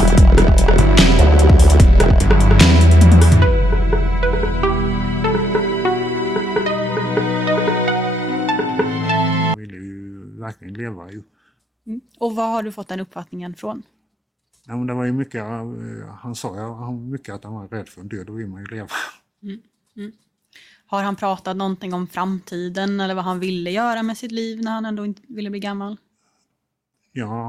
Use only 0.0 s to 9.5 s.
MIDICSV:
0, 0, Header, 1, 8, 480
1, 0, Start_track
1, 0, Key_signature, 1, "minor"
1, 0, Tempo, 405405
1, 207, Time_signature, 4, 2, 24, 8
1, 4048, Key_signature, 1, "minor"
1, 11297, End_track
2, 0, Start_track
2, 0, Title_t, "String section"
2, 0, Program_c, 0, 48
2, 0, Note_on_c, 0, 64, 82
2, 0, Note_on_c, 0, 78, 71
2, 5109, Note_on_c, 0, 83, 80
2, 7888, Note_off_c, 0, 64, 0
2, 7888, Note_off_c, 0, 78, 0
2, 7888, Note_on_c, 0, 63, 85
2, 8109, Note_on_c, 0, 71, 84
2, 8375, Note_on_c, 0, 78, 79
2, 9808, Note_off_c, 0, 63, 0
2, 9808, Note_off_c, 0, 71, 0
2, 9808, Note_on_c, 0, 60, 68
2, 9809, Note_off_c, 0, 83, 0
2, 10346, Note_on_c, 0, 69, 88
2, 10504, Note_on_c, 0, 84, 76
2, 10576, Note_off_c, 0, 78, 0
2, 10674, Note_on_c, 0, 76, 76
2, 11297, Note_off_c, 0, 60, 0
2, 11297, Note_off_c, 0, 69, 0
2, 11297, Note_off_c, 0, 76, 0
2, 11297, Note_off_c, 0, 84, 0
2, 11297, End_track
3, 0, Start_track
3, 0, Title_t, "Synth pluck"
3, 0, Program_c, 1, 84
3, 4048, Note_on_c, 1, 71, 95
3, 4914, Note_off_c, 1, 71, 0
3, 5006, Note_on_c, 1, 71, 85
3, 5398, Note_off_c, 1, 71, 0
3, 5485, Note_on_c, 1, 67, 94
3, 6112, Note_off_c, 1, 67, 0
3, 6208, Note_on_c, 1, 69, 90
3, 6834, Note_off_c, 1, 69, 0
3, 6927, Note_on_c, 1, 66, 90
3, 7794, Note_off_c, 1, 66, 0
3, 7888, Note_on_c, 1, 75, 97
3, 8754, Note_off_c, 1, 75, 0
3, 8847, Note_on_c, 1, 75, 84
3, 9239, Note_off_c, 1, 75, 0
3, 9326, Note_on_c, 1, 78, 90
3, 9953, Note_off_c, 1, 78, 0
3, 10047, Note_on_c, 1, 81, 91
3, 10673, Note_off_c, 1, 81, 0
3, 10766, Note_on_c, 1, 81, 88
3, 11297, Note_off_c, 1, 81, 0
3, 11297, End_track
4, 0, Start_track
4, 0, Title_t, "Ambient pad"
4, 0, Program_c, 2, 92
4, 0, Note_on_c, 2, 54, 87
4, 0, Note_on_c, 2, 55, 80
4, 0, Note_on_c, 2, 64, 100
4, 4001, Note_off_c, 2, 54, 0
4, 4001, Note_off_c, 2, 55, 0
4, 4001, Note_off_c, 2, 64, 0
4, 4046, Note_on_c, 2, 40, 83
4, 4047, Note_on_c, 2, 47, 77
4, 4047, Note_on_c, 2, 55, 92
4, 7849, Note_off_c, 2, 40, 0
4, 7849, Note_off_c, 2, 55, 0
4, 7889, Note_on_c, 2, 54, 79
4, 7889, Note_on_c, 2, 63, 90
4, 9760, Note_off_c, 2, 47, 0
4, 9789, Note_off_c, 2, 54, 0
4, 9789, Note_off_c, 2, 63, 0
4, 9808, Note_on_c, 2, 52, 77
4, 9809, Note_on_c, 2, 45, 85
4, 9809, Note_on_c, 2, 60, 93
4, 11297, Note_off_c, 2, 45, 0
4, 11297, Note_off_c, 2, 52, 0
4, 11297, Note_off_c, 2, 60, 0
4, 11297, End_track
5, 0, Start_track
5, 0, Title_t, "Detuned saw bass"
5, 0, Program_c, 3, 39
5, 927, Note_on_c, 3, 31, 100
5, 1148, Note_off_c, 3, 31, 0
5, 1168, Note_on_c, 3, 28, 98
5, 1389, Note_off_c, 3, 28, 0
5, 2127, Note_on_c, 3, 28, 98
5, 2349, Note_off_c, 3, 28, 0
5, 2607, Note_on_c, 3, 31, 98
5, 3068, Note_off_c, 3, 31, 0
5, 3087, Note_on_c, 3, 40, 97
5, 4028, Note_off_c, 3, 40, 0
5, 11297, End_track
6, 0, Start_track
6, 0, Title_t, "Wobble bass"
6, 0, Program_c, 4, 39
6, 0, Note_on_c, 4, 28, 99
6, 189, Note_off_c, 4, 28, 0
6, 207, Note_on_c, 4, 28, 99
6, 909, Note_off_c, 4, 28, 0
6, 1407, Note_on_c, 4, 38, 96
6, 2108, Note_off_c, 4, 38, 0
6, 2367, Note_on_c, 4, 28, 99
6, 2588, Note_off_c, 4, 28, 0
6, 11297, End_track
7, 0, Start_track
7, 0, Title_t, "Impact"
7, 0, Program_c, 5, 103
7, 4047, Note_on_c, 5, 60, 69
7, 5967, Note_off_c, 5, 60, 0
7, 11297, End_track
8, 0, Start_track
8, 0, Title_t, "Drums"
8, 89, Note_on_c, 9, 42, 61
8, 207, Note_off_c, 9, 42, 0
8, 207, Note_on_c, 9, 36, 111
8, 207, Note_on_c, 9, 42, 79
8, 326, Note_off_c, 9, 36, 0
8, 326, Note_off_c, 9, 42, 0
8, 448, Note_on_c, 9, 37, 82
8, 448, Note_on_c, 9, 42, 54
8, 566, Note_off_c, 9, 37, 0
8, 566, Note_off_c, 9, 42, 0
8, 570, Note_on_c, 9, 36, 58
8, 688, Note_off_c, 9, 36, 0
8, 688, Note_on_c, 9, 42, 84
8, 806, Note_off_c, 9, 42, 0
8, 809, Note_on_c, 9, 37, 76
8, 928, Note_off_c, 9, 37, 0
8, 928, Note_on_c, 9, 42, 52
8, 1046, Note_off_c, 9, 42, 0
8, 1168, Note_on_c, 9, 38, 116
8, 1168, Note_on_c, 9, 39, 91
8, 1168, Note_on_c, 9, 42, 84
8, 1286, Note_off_c, 9, 38, 0
8, 1286, Note_off_c, 9, 39, 0
8, 1286, Note_off_c, 9, 42, 0
8, 1408, Note_on_c, 9, 42, 57
8, 1526, Note_off_c, 9, 42, 0
8, 1648, Note_on_c, 9, 42, 82
8, 1766, Note_off_c, 9, 42, 0
8, 1770, Note_on_c, 9, 36, 102
8, 1888, Note_off_c, 9, 36, 0
8, 1888, Note_on_c, 9, 46, 99
8, 2006, Note_off_c, 9, 46, 0
8, 2011, Note_on_c, 9, 42, 68
8, 2127, Note_on_c, 9, 36, 111
8, 2128, Note_off_c, 9, 42, 0
8, 2128, Note_on_c, 9, 42, 83
8, 2245, Note_off_c, 9, 36, 0
8, 2246, Note_off_c, 9, 42, 0
8, 2369, Note_on_c, 9, 37, 78
8, 2369, Note_on_c, 9, 42, 58
8, 2487, Note_off_c, 9, 37, 0
8, 2487, Note_off_c, 9, 42, 0
8, 2489, Note_on_c, 9, 36, 60
8, 2608, Note_off_c, 9, 36, 0
8, 2608, Note_on_c, 9, 42, 86
8, 2726, Note_off_c, 9, 42, 0
8, 2731, Note_on_c, 9, 37, 75
8, 2847, Note_on_c, 9, 42, 55
8, 2849, Note_off_c, 9, 37, 0
8, 2966, Note_off_c, 9, 42, 0
8, 2970, Note_on_c, 9, 37, 58
8, 3087, Note_on_c, 9, 38, 119
8, 3087, Note_on_c, 9, 39, 93
8, 3087, Note_on_c, 9, 42, 86
8, 3088, Note_off_c, 9, 37, 0
8, 3205, Note_off_c, 9, 38, 0
8, 3205, Note_off_c, 9, 39, 0
8, 3205, Note_off_c, 9, 42, 0
8, 3327, Note_on_c, 9, 42, 57
8, 3445, Note_off_c, 9, 42, 0
8, 3449, Note_on_c, 9, 42, 41
8, 3567, Note_off_c, 9, 42, 0
8, 3567, Note_on_c, 9, 42, 85
8, 3567, Note_on_c, 9, 48, 64
8, 3685, Note_off_c, 9, 42, 0
8, 3685, Note_off_c, 9, 48, 0
8, 3689, Note_on_c, 9, 42, 41
8, 3689, Note_on_c, 9, 48, 63
8, 3807, Note_off_c, 9, 42, 0
8, 3807, Note_off_c, 9, 48, 0
8, 3807, Note_on_c, 9, 37, 52
8, 3807, Note_on_c, 9, 46, 100
8, 3925, Note_off_c, 9, 37, 0
8, 3925, Note_off_c, 9, 46, 0
8, 3929, Note_on_c, 9, 42, 66
8, 3929, Note_on_c, 9, 45, 85
8, 4047, Note_off_c, 9, 42, 0
8, 4047, Note_off_c, 9, 45, 0
8, 4287, Note_on_c, 9, 42, 53
8, 4405, Note_off_c, 9, 42, 0
8, 4409, Note_on_c, 9, 37, 48
8, 4527, Note_on_c, 9, 42, 79
8, 4528, Note_off_c, 9, 37, 0
8, 4645, Note_off_c, 9, 42, 0
8, 4649, Note_on_c, 9, 37, 72
8, 4767, Note_on_c, 9, 42, 51
8, 4768, Note_off_c, 9, 37, 0
8, 4885, Note_off_c, 9, 42, 0
8, 5007, Note_on_c, 9, 42, 78
8, 5126, Note_off_c, 9, 42, 0
8, 5130, Note_on_c, 9, 37, 48
8, 5247, Note_off_c, 9, 37, 0
8, 5247, Note_on_c, 9, 37, 57
8, 5247, Note_on_c, 9, 42, 52
8, 5366, Note_off_c, 9, 37, 0
8, 5366, Note_off_c, 9, 42, 0
8, 5487, Note_on_c, 9, 42, 74
8, 5605, Note_off_c, 9, 42, 0
8, 5850, Note_on_c, 9, 42, 61
8, 5968, Note_off_c, 9, 42, 0
8, 5968, Note_on_c, 9, 42, 76
8, 6086, Note_off_c, 9, 42, 0
8, 6209, Note_on_c, 9, 42, 51
8, 6327, Note_off_c, 9, 42, 0
8, 6331, Note_on_c, 9, 37, 51
8, 6448, Note_on_c, 9, 42, 76
8, 6449, Note_off_c, 9, 37, 0
8, 6566, Note_off_c, 9, 42, 0
8, 6570, Note_on_c, 9, 37, 73
8, 6688, Note_on_c, 9, 42, 50
8, 6689, Note_off_c, 9, 37, 0
8, 6806, Note_off_c, 9, 42, 0
8, 6927, Note_on_c, 9, 42, 75
8, 7046, Note_off_c, 9, 42, 0
8, 7167, Note_on_c, 9, 42, 50
8, 7286, Note_off_c, 9, 42, 0
8, 7407, Note_on_c, 9, 42, 75
8, 7526, Note_off_c, 9, 42, 0
8, 7530, Note_on_c, 9, 37, 50
8, 7648, Note_off_c, 9, 37, 0
8, 7769, Note_on_c, 9, 37, 77
8, 7769, Note_on_c, 9, 42, 59
8, 7888, Note_off_c, 9, 37, 0
8, 7888, Note_off_c, 9, 42, 0
8, 7888, Note_on_c, 9, 42, 72
8, 8006, Note_off_c, 9, 42, 0
8, 8127, Note_on_c, 9, 42, 49
8, 8246, Note_off_c, 9, 42, 0
8, 8250, Note_on_c, 9, 37, 53
8, 8368, Note_on_c, 9, 42, 73
8, 8369, Note_off_c, 9, 37, 0
8, 8486, Note_off_c, 9, 42, 0
8, 8489, Note_on_c, 9, 37, 72
8, 8607, Note_on_c, 9, 42, 49
8, 8608, Note_off_c, 9, 37, 0
8, 8726, Note_off_c, 9, 42, 0
8, 8848, Note_on_c, 9, 42, 73
8, 8966, Note_off_c, 9, 42, 0
8, 8970, Note_on_c, 9, 37, 50
8, 9088, Note_off_c, 9, 37, 0
8, 9088, Note_on_c, 9, 37, 62
8, 9088, Note_on_c, 9, 42, 51
8, 9207, Note_off_c, 9, 37, 0
8, 9207, Note_off_c, 9, 42, 0
8, 9328, Note_on_c, 9, 42, 72
8, 9446, Note_off_c, 9, 42, 0
8, 9691, Note_on_c, 9, 42, 57
8, 9808, Note_off_c, 9, 42, 0
8, 9808, Note_on_c, 9, 42, 69
8, 9927, Note_off_c, 9, 42, 0
8, 10048, Note_on_c, 9, 42, 49
8, 10167, Note_off_c, 9, 42, 0
8, 10170, Note_on_c, 9, 37, 53
8, 10288, Note_on_c, 9, 42, 71
8, 10289, Note_off_c, 9, 37, 0
8, 10406, Note_off_c, 9, 42, 0
8, 10411, Note_on_c, 9, 37, 78
8, 10529, Note_off_c, 9, 37, 0
8, 10529, Note_on_c, 9, 42, 47
8, 10647, Note_off_c, 9, 42, 0
8, 10768, Note_on_c, 9, 42, 74
8, 10887, Note_off_c, 9, 42, 0
8, 11008, Note_on_c, 9, 42, 51
8, 11127, Note_off_c, 9, 42, 0
8, 11131, Note_on_c, 9, 42, 35
8, 11248, Note_off_c, 9, 42, 0
8, 11248, Note_on_c, 9, 42, 68
8, 11297, Note_off_c, 9, 42, 0
8, 11297, End_track
0, 0, End_of_file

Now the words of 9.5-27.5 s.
ville ju verkligen leva ju. Och var har du fått den uppfattningen från? Nej, men det var ju mycket, eh, han sa ju mycket att han var rädd för en död, då vill man ju leva. Mm. Mm. Har han pratat någonting om framtiden eller vad han ville göra med sitt liv när han ändå inte ville bli gammal? Ja,